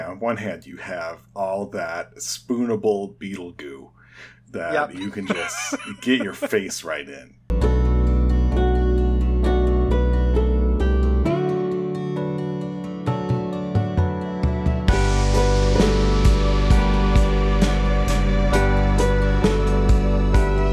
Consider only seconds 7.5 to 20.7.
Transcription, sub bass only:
7.61 B1
8.52 B1
9.88 B1
10.80 C2
14.88 G1
15.79 G1
18.06 F#1
18.51 G1
19.43 G1

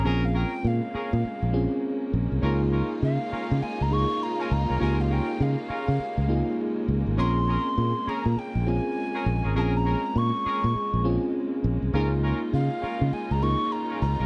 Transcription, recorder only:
0.07 G#5
0.25 F5
0.36 G5
0.67 F5
3.04 F5
3.62 G#5
3.82 A#5
3.93 C#6
4.23 A#5
4.41 G#5
4.52 A#5
4.82 G#5
5.01 F5
5.12 G5
5.42 F5
7.19 C6
8.09 A#5
8.39 G5
8.68 G#5
9.57 G#5 A5
9.77 A#5
10.18 C#6
12.54 F5
13.13 G#5
13.31 A#5
13.43 C#6
13.72 A#5
14.01 A#5

